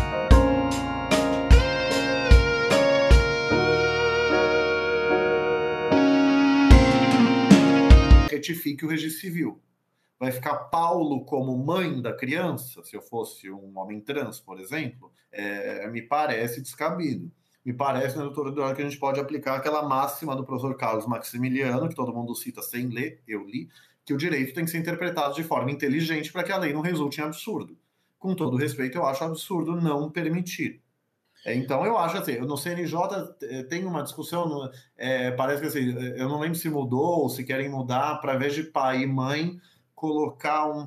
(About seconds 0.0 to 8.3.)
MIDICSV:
0, 0, Header, 1, 6, 480
1, 0, Start_track
1, 0, Key_signature, -5, "minor"
1, 0, Tempo, 800000
1, 183, Time_signature, 4, 2, 24, 8
1, 4967, End_track
2, 0, Start_track
2, 0, Title_t, "Lead electric guitar"
2, 0, Program_c, 0, 29
2, 915, Note_on_c, 0, 72, 86
2, 1389, Note_off_c, 0, 72, 0
2, 1389, Note_on_c, 0, 70, 86
2, 1605, Note_off_c, 0, 70, 0
2, 1629, Note_on_c, 0, 73, 90
2, 1850, Note_off_c, 0, 73, 0
2, 1867, Note_on_c, 0, 70, 74
2, 3521, Note_off_c, 0, 70, 0
2, 3552, Note_on_c, 0, 61, 80
2, 3555, Note_on_c, 0, 73, 49
2, 4004, Note_off_c, 0, 73, 0
2, 4032, Note_off_c, 0, 61, 0
2, 4034, Note_on_c, 0, 60, 88
2, 4038, Note_on_c, 0, 72, 67
2, 4253, Note_off_c, 0, 60, 0
2, 4253, Note_off_c, 0, 72, 0
2, 4278, Note_on_c, 0, 60, 81
2, 4281, Note_on_c, 0, 72, 55
2, 4310, Note_off_c, 0, 60, 0
2, 4310, Note_on_c, 0, 58, 70
2, 4311, Note_off_c, 0, 72, 0
2, 4349, Note_off_c, 0, 58, 0
2, 4355, Note_on_c, 0, 60, 83
2, 4358, Note_on_c, 0, 72, 57
2, 4497, Note_off_c, 0, 60, 0
2, 4497, Note_off_c, 0, 72, 0
2, 4505, Note_on_c, 0, 61, 85
2, 4508, Note_on_c, 0, 73, 66
2, 4728, Note_off_c, 0, 73, 0
2, 4739, Note_on_c, 0, 63, 94
2, 4744, Note_on_c, 0, 75, 61
2, 4752, Note_off_c, 0, 61, 0
2, 4965, Note_off_c, 0, 75, 0
2, 4967, Note_off_c, 0, 63, 0
2, 4967, End_track
3, 0, Start_track
3, 0, Title_t, "Grand piano"
3, 0, Program_c, 1, 0
3, 0, Control_c, 1, 64, 127
3, 0, Note_on_c, 1, 39, 48
3, 0, Note_on_c, 1, 46, 49
3, 0, Note_on_c, 1, 63, 70
3, 0, Note_on_c, 1, 66, 66
3, 0, Note_on_c, 1, 70, 75
3, 0, Note_on_c, 1, 75, 51
3, 0, Note_on_c, 1, 77, 45
3, 0, Note_on_c, 1, 78, 59
3, 0, Note_on_c, 1, 80, 52
3, 72, Note_on_c, 1, 72, 49
3, 73, Note_off_c, 1, 75, 0
3, 73, Note_on_c, 1, 75, 56
3, 160, Note_off_c, 1, 39, 0
3, 160, Note_off_c, 1, 46, 0
3, 182, Note_off_c, 1, 72, 0
3, 185, Note_on_c, 1, 61, 90
3, 187, Note_on_c, 1, 34, 59
3, 188, Note_off_c, 1, 70, 0
3, 188, Note_on_c, 1, 70, 83
3, 191, Control_c, 1, 64, 0
3, 191, Note_on_c, 1, 41, 60
3, 191, Note_on_c, 1, 72, 97
3, 192, Note_off_c, 1, 63, 0
3, 192, Note_off_c, 1, 77, 0
3, 194, Note_off_c, 1, 66, 0
3, 194, Note_off_c, 1, 78, 0
3, 196, Note_off_c, 1, 80, 0
3, 296, Note_off_c, 1, 75, 0
3, 298, Control_c, 1, 64, 127
3, 640, Note_off_c, 1, 61, 0
3, 641, Note_off_c, 1, 70, 0
3, 643, Note_off_c, 1, 72, 0
3, 664, Note_on_c, 1, 61, 73
3, 666, Note_on_c, 1, 70, 67
3, 669, Note_on_c, 1, 75, 84
3, 1119, Note_off_c, 1, 61, 0
3, 1121, Note_off_c, 1, 70, 0
3, 1122, Note_off_c, 1, 75, 0
3, 1138, Note_on_c, 1, 61, 63
3, 1144, Note_on_c, 1, 70, 56
3, 1148, Note_on_c, 1, 72, 70
3, 1596, Note_off_c, 1, 61, 0
3, 1599, Note_off_c, 1, 70, 0
3, 1601, Note_off_c, 1, 72, 0
3, 1616, Note_on_c, 1, 61, 59
3, 1620, Note_on_c, 1, 70, 58
3, 1627, Note_on_c, 1, 75, 69
3, 2075, Note_off_c, 1, 61, 0
3, 2077, Note_off_c, 1, 70, 0
3, 2081, Note_off_c, 1, 34, 0
3, 2081, Note_off_c, 1, 75, 0
3, 2083, Note_off_c, 1, 41, 0
3, 2100, Note_on_c, 1, 63, 76
3, 2103, Note_on_c, 1, 39, 51
3, 2105, Note_on_c, 1, 46, 50
3, 2105, Note_on_c, 1, 65, 54
3, 2108, Note_on_c, 1, 70, 87
3, 2112, Control_c, 1, 64, 0
3, 2142, Note_on_c, 1, 66, 72
3, 2143, Note_off_c, 1, 65, 0
3, 2224, Control_c, 1, 64, 127
3, 2557, Note_off_c, 1, 63, 0
3, 2562, Note_off_c, 1, 70, 0
3, 2577, Note_off_c, 1, 66, 0
3, 2578, Note_on_c, 1, 63, 79
3, 2586, Note_on_c, 1, 66, 68
3, 2591, Note_on_c, 1, 73, 87
3, 3036, Note_off_c, 1, 63, 0
3, 3041, Note_off_c, 1, 66, 0
3, 3043, Note_off_c, 1, 73, 0
3, 3056, Note_on_c, 1, 63, 77
3, 3062, Note_on_c, 1, 66, 71
3, 3067, Note_on_c, 1, 73, 80
3, 3515, Note_off_c, 1, 63, 0
3, 3518, Note_off_c, 1, 66, 0
3, 3521, Note_off_c, 1, 73, 0
3, 3541, Note_on_c, 1, 63, 73
3, 3545, Note_on_c, 1, 66, 65
3, 3549, Note_on_c, 1, 70, 80
3, 3998, Note_off_c, 1, 63, 0
3, 3999, Note_off_c, 1, 39, 0
3, 4000, Note_off_c, 1, 46, 0
3, 4000, Note_off_c, 1, 66, 0
3, 4002, Note_off_c, 1, 70, 0
3, 4019, Note_on_c, 1, 49, 64
3, 4021, Note_on_c, 1, 46, 61
3, 4023, Note_on_c, 1, 53, 58
3, 4023, Note_on_c, 1, 65, 60
3, 4026, Note_on_c, 1, 70, 60
3, 4028, Note_on_c, 1, 72, 77
3, 4031, Control_c, 1, 64, 0
3, 4145, Control_c, 1, 64, 127
3, 4477, Note_off_c, 1, 49, 0
3, 4479, Note_off_c, 1, 65, 0
3, 4481, Note_off_c, 1, 70, 0
3, 4481, Note_off_c, 1, 72, 0
3, 4498, Note_on_c, 1, 61, 69
3, 4503, Note_on_c, 1, 65, 67
3, 4507, Note_on_c, 1, 70, 62
3, 4509, Note_on_c, 1, 75, 75
3, 4957, Note_off_c, 1, 61, 0
3, 4959, Note_off_c, 1, 65, 0
3, 4961, Note_off_c, 1, 70, 0
3, 4962, Note_off_c, 1, 75, 0
3, 4967, Note_off_c, 1, 46, 0
3, 4967, Note_off_c, 1, 53, 0
3, 4967, End_track
4, 0, Start_track
4, 0, Title_t, "Tonewheel organ"
4, 0, Program_c, 2, 16
4, 0, Note_on_c, 2, 51, 53
4, 0, Note_on_c, 2, 58, 44
4, 0, Note_on_c, 2, 66, 49
4, 0, Note_on_c, 2, 70, 64
4, 159, Note_off_c, 2, 58, 0
4, 165, Note_off_c, 2, 51, 0
4, 167, Note_off_c, 2, 66, 0
4, 167, Note_off_c, 2, 70, 0
4, 189, Note_on_c, 2, 58, 50
4, 193, Note_on_c, 2, 49, 54
4, 193, Note_on_c, 2, 65, 52
4, 194, Note_on_c, 2, 70, 63
4, 2089, Note_off_c, 2, 49, 0
4, 2089, Note_off_c, 2, 65, 0
4, 2089, Note_off_c, 2, 70, 0
4, 2109, Note_on_c, 2, 66, 51
4, 2109, Note_on_c, 2, 70, 62
4, 2111, Note_on_c, 2, 51, 55
4, 4002, Note_off_c, 2, 58, 0
4, 4006, Note_off_c, 2, 70, 0
4, 4007, Note_off_c, 2, 66, 0
4, 4008, Note_off_c, 2, 51, 0
4, 4014, Note_on_c, 2, 70, 67
4, 4016, Note_on_c, 2, 58, 57
4, 4017, Note_on_c, 2, 49, 65
4, 4018, Note_on_c, 2, 65, 55
4, 4967, Note_off_c, 2, 49, 0
4, 4967, Note_off_c, 2, 58, 0
4, 4967, Note_off_c, 2, 65, 0
4, 4967, Note_off_c, 2, 70, 0
4, 4967, End_track
5, 0, Start_track
5, 0, Title_t, "French horn section"
5, 0, Program_c, 3, 60
5, 4024, Note_on_c, 3, 58, 85
5, 4026, Note_on_c, 3, 46, 81
5, 4967, Note_off_c, 3, 46, 0
5, 4967, Note_off_c, 3, 58, 0
5, 4967, End_track
6, 0, Start_track
6, 0, Title_t, "Drums"
6, 185, Note_on_c, 9, 36, 83
6, 186, Note_on_c, 9, 42, 68
6, 245, Note_off_c, 9, 36, 0
6, 246, Note_off_c, 9, 42, 0
6, 428, Note_on_c, 9, 42, 68
6, 488, Note_off_c, 9, 42, 0
6, 666, Note_on_c, 9, 42, 87
6, 669, Note_on_c, 9, 37, 98
6, 726, Note_off_c, 9, 42, 0
6, 729, Note_off_c, 9, 37, 0
6, 790, Note_on_c, 9, 37, 27
6, 850, Note_off_c, 9, 37, 0
6, 904, Note_on_c, 9, 36, 87
6, 906, Note_on_c, 9, 42, 57
6, 964, Note_off_c, 9, 36, 0
6, 966, Note_off_c, 9, 42, 0
6, 1146, Note_on_c, 9, 42, 74
6, 1206, Note_off_c, 9, 42, 0
6, 1385, Note_on_c, 9, 42, 70
6, 1386, Note_on_c, 9, 36, 77
6, 1445, Note_off_c, 9, 42, 0
6, 1446, Note_off_c, 9, 36, 0
6, 1621, Note_on_c, 9, 42, 68
6, 1626, Note_on_c, 9, 37, 95
6, 1681, Note_off_c, 9, 42, 0
6, 1686, Note_off_c, 9, 37, 0
6, 1864, Note_on_c, 9, 36, 67
6, 1866, Note_on_c, 9, 42, 59
6, 1924, Note_off_c, 9, 36, 0
6, 1926, Note_off_c, 9, 42, 0
6, 4024, Note_on_c, 9, 36, 95
6, 4024, Note_on_c, 9, 49, 95
6, 4084, Note_off_c, 9, 36, 0
6, 4084, Note_off_c, 9, 49, 0
6, 4146, Note_on_c, 9, 51, 48
6, 4206, Note_off_c, 9, 51, 0
6, 4266, Note_on_c, 9, 51, 60
6, 4326, Note_off_c, 9, 51, 0
6, 4503, Note_on_c, 9, 51, 90
6, 4506, Note_on_c, 9, 38, 115
6, 4563, Note_off_c, 9, 51, 0
6, 4566, Note_off_c, 9, 38, 0
6, 4743, Note_on_c, 9, 36, 103
6, 4744, Note_on_c, 9, 51, 55
6, 4803, Note_off_c, 9, 36, 0
6, 4804, Note_off_c, 9, 51, 0
6, 4864, Note_on_c, 9, 36, 87
6, 4924, Note_off_c, 9, 36, 0
6, 4967, End_track
0, 0, End_of_file